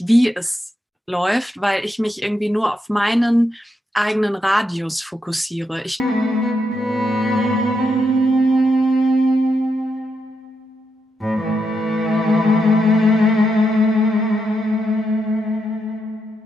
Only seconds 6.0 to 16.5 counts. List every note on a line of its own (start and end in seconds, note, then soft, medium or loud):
6.10 6.41 A3 medium
6.41 6.49 B3 medium
6.75 7.73 A2 medium
6.75 7.75 B3 medium
7.78 9.97 C4 medium
11.21 11.44 A2 medium
11.44 13.02 E3 medium
11.44 15.92 A3 medium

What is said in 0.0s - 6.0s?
wie es läuft, weil ich mich irgendwie nur auf meinen eigenen Radius fokussiere. Ich